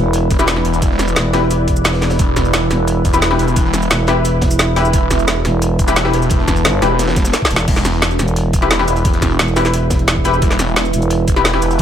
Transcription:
Already playing: fm bass E1, ambient pad E4 B4 D5
0.13 closed hi-hat, shaker
0.31 detuned saw bass E1, kick, closed hi-hat, shaker
0.39 synth stab E4 G4 B4, snare, shaker
0.47 snare, closed hi-hat, shaker
0.56 snare
0.65 detuned saw bass E1, closed hi-hat
0.73 closed hi-hat, shaker
0.82 kick, closed hi-hat, shaker
0.91 snare
0.99 snare, closed hi-hat, open hi-hat, shaker
1.07 closed hi-hat, shaker
1.16 fm bass E1, snare, closed hi-hat, shaker
1.33 synth stab E4 G4 B4, snare, closed hi-hat, shaker
1.51 closed hi-hat, shaker
1.68 kick, closed hi-hat, shaker
1.76 shaker
1.84 snare, closed hi-hat, shaker
1.93 snare, closed hi-hat
2.01 snare, closed hi-hat
2.10 snare, closed hi-hat, shaker
2.19 detuned saw bass E1, ambient pad E5, kick, closed hi-hat, shaker
2.36 kick, snare, closed hi-hat, shaker
2.45 closed hi-hat, shaker
2.54 snare, closed hi-hat, shaker
2.70 fm bass E1, snare, closed hi-hat, shaker
2.87 closed hi-hat, shaker
3.05 detuned saw bass E1, kick, closed hi-hat, shaker
3.14 synth stab E4 G4 B4, snare, shaker
3.22 snare, closed hi-hat, shaker
3.31 synth stab E4 G4 B4, snare
3.39 detuned saw bass E1, closed hi-hat
3.47 closed hi-hat, shaker
3.56 kick, closed hi-hat, shaker
3.65 snare
3.74 snare, closed hi-hat, open hi-hat, shaker
3.82 closed hi-hat, shaker
3.91 fm bass E1, snare, closed hi-hat, shaker
4.07 synth stab E4 G4 B4, snare, closed hi-hat, shaker
4.25 closed hi-hat, shaker
4.41 kick, snare, closed hi-hat, shaker
4.51 shaker
4.59 snare, closed hi-hat, shaker
4.76 synth stab E4 G4 B4, snare, closed hi-hat
4.85 shaker
4.93 detuned saw bass E1, ambient pad A5, kick, closed hi-hat, shaker
5.11 kick, snare, closed hi-hat, shaker
5.19 closed hi-hat, shaker
5.28 snare, closed hi-hat, shaker
5.45 fm bass E1, snare, closed hi-hat, shaker
5.62 closed hi-hat, shaker
5.79 detuned saw bass E1, kick, closed hi-hat, shaker
5.87 synth stab E4 G4 B4, snare, closed hi-hat, shaker
5.96 snare, closed hi-hat, shaker
6.05 synth stab E4 G4 B4, snare
6.13 detuned saw bass E1, closed hi-hat
6.22 closed hi-hat, shaker
6.30 kick, closed hi-hat, shaker
6.38 snare
6.48 kick, snare, closed hi-hat, open hi-hat, shaker
6.56 closed hi-hat, shaker
6.65 fm bass G1, snare, closed hi-hat, shaker
6.82 detuned saw bass E1, synth stab E4 G4 B4, snare, closed hi-hat, shaker
6.99 snare, closed hi-hat, shaker
7.07 snare, closed hi-hat
7.16 detuned saw bass E1, kick, snare, closed hi-hat, shaker
7.24 snare, closed hi-hat, shaker
7.33 snare, closed hi-hat, shaker
7.42 kick, snare
7.50 fm bass E1, snare, closed hi-hat
7.56 snare, shaker
7.68 detuned saw bass E1, ambient pad E4 B4 E5, kick, closed hi-hat, crash
7.76 snare, closed hi-hat
7.85 snare, closed hi-hat, shaker
7.94 closed hi-hat
8.02 snare, closed hi-hat
8.11 shaker
8.19 fm bass E1, snare, closed hi-hat, shaker
8.28 closed hi-hat, shaker
8.36 closed hi-hat
8.53 detuned saw bass E1, kick, closed hi-hat, shaker
8.62 synth stab E4 G4 B4, snare, closed hi-hat
8.71 snare, closed hi-hat
8.79 synth stab E4 G4 B4, snare
8.88 detuned saw bass E1, closed hi-hat, shaker
8.96 closed hi-hat, shaker
9.05 kick, closed hi-hat
9.13 snare, closed hi-hat
9.22 kick, snare, closed hi-hat, open hi-hat, shaker
9.31 closed hi-hat
9.39 fm bass E1, snare, closed hi-hat
9.48 shaker
9.56 synth stab E4 G4 B4, snare, closed hi-hat, open hi-hat, shaker
9.65 snare, closed hi-hat, shaker
9.74 closed hi-hat
9.90 kick, snare, closed hi-hat, shaker
9.99 closed hi-hat
10.08 snare, closed hi-hat
10.16 kick
10.24 synth stab E4 G4 B4, snare, closed hi-hat, shaker
10.34 shaker
10.42 detuned saw bass E1, kick, closed hi-hat
10.51 snare, closed hi-hat
10.59 snare, closed hi-hat, shaker
10.67 closed hi-hat
10.76 snare, closed hi-hat
10.85 shaker
10.93 fm bass E1, closed hi-hat, shaker
11.02 closed hi-hat, shaker
11.10 closed hi-hat
11.28 detuned saw bass E1, kick, closed hi-hat, shaker
11.36 synth stab E4 G4 B4, snare, closed hi-hat
11.45 snare, closed hi-hat
11.53 synth stab E4 G4 B4, snare
11.62 detuned saw bass E1, closed hi-hat, shaker
11.71 closed hi-hat, shaker
11.79 closed hi-hat

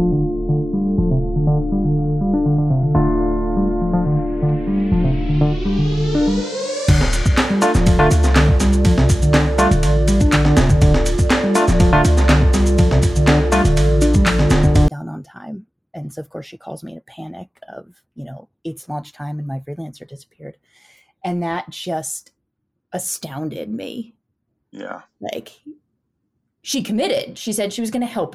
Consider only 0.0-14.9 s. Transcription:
Already playing: 808-style bass D1, tine electric piano A3 D4 F4, analog synth pad D4 F4 A4 F5, sub drop
0.12 reed electric piano D3
0.49 reed electric piano D3
0.73 reed electric piano G3
0.98 808-style bass D1, reed electric piano F3
1.11 reed electric piano C3
1.36 reed electric piano D3
1.47 reed electric piano D3
1.72 reed electric piano G3
1.84 reed electric piano D3
2.21 reed electric piano G3
2.34 reed electric piano D4
2.46 reed electric piano D3
2.58 reed electric piano D3
2.70 reed electric piano C3
2.83 reed electric piano D3
2.95 808-style bass D1, reed electric piano D3, tine electric piano A3 D4 F4, riser
3.56 reed electric piano G3
3.81 reed electric piano F3
3.93 reed electric piano F3
4.06 reed electric piano D3
4.42 reed electric piano D3
4.67 reed electric piano G3
4.92 808-style bass D1, reed electric piano F3
5.04 reed electric piano C3
5.29 reed electric piano D3
5.41 reed electric piano D3
5.65 reed electric piano G3
5.78 reed electric piano D3
6.15 reed electric piano D4
6.28 reed electric piano G3
6.88 808-style bass D1, reed electric piano D3, analog synth pad F4 A4 D5, kick, crash, ride, shaker
7.01 snare
7.13 ride, shaker
7.26 kick, shaker
7.38 snare, clap, ride, shaker
7.50 reed electric piano G3
7.62 tine electric piano A3 D4 F4, ride, shaker
7.74 808-style bass D1, reed electric piano F3, snare, shaker
7.86 reed electric piano F3, kick, ride, shaker
7.99 reed electric piano D3, tine electric piano A3 D4 F4
8.11 808-style bass D2, ride, shaker
8.24 808-style bass C2, snare, shaker
8.36 reed electric piano D3, snare, clap, ride, shaker
8.48 kick
8.60 reed electric piano G3, snare, ride, shaker
8.73 shaker
8.85 reed electric piano F3, kick, ride, shaker
8.98 reed electric piano C3, snare
9.10 kick, ride, shaker
9.22 reed electric piano D3, shaker
9.34 reed electric piano D3, snare, clap, ride, shaker
9.58 reed electric piano G3, tine electric piano A3 D4 F4, ride, shaker
9.71 808-style bass D1, reed electric piano D3, ride, shaker
9.83 808-style bass A1, ride, shaker
10.08 reed electric piano G3, ride, shaker
10.20 reed electric piano D4, kick, shaker
10.32 reed electric piano D3, clap, ride, shaker
10.45 reed electric piano D3, snare
10.57 808-style bass D1, reed electric piano C3, snare, ride, shaker
10.70 reed electric piano D3, kick, shaker
10.82 808-style bass D1, reed electric piano D3, kick, ride, shaker
10.94 snare
11.06 ride, shaker
11.19 kick, shaker
11.30 snare, clap, ride, shaker
11.43 reed electric piano G3
11.55 tine electric piano A3 D4 F4, ride, shaker
11.68 808-style bass D1, reed electric piano F3, snare, shaker
11.80 reed electric piano F3, kick, ride, shaker
11.93 reed electric piano D3, tine electric piano A3 D4 F4
12.05 808-style bass D2, ride, shaker
12.17 808-style bass C2, snare, shaker
12.29 reed electric piano D3, snare, clap, ride, shaker
12.42 kick
12.54 reed electric piano G3, snare, ride, shaker
12.66 shaker
12.78 reed electric piano F3, kick, ride, shaker
12.91 reed electric piano C3, snare
13.03 kick, ride, shaker
13.16 reed electric piano D3, shaker
13.27 reed electric piano D3, snare, clap, ride, shaker
13.52 reed electric piano G3, tine electric piano A3 D4 F4, ride, shaker
13.65 808-style bass D1, reed electric piano D3, ride, shaker
13.76 808-style bass A1, ride, shaker
14.01 reed electric piano D4, ride, shaker
14.14 reed electric piano G3, kick, shaker
14.26 reed electric piano F3, clap, ride, shaker
14.39 reed electric piano D3, snare
14.50 808-style bass D1, reed electric piano D3, snare, ride, shaker
14.63 reed electric piano D3, kick, shaker
14.75 808-style bass D1, reed electric piano D3, analog synth pad G5, kick, ride, shaker

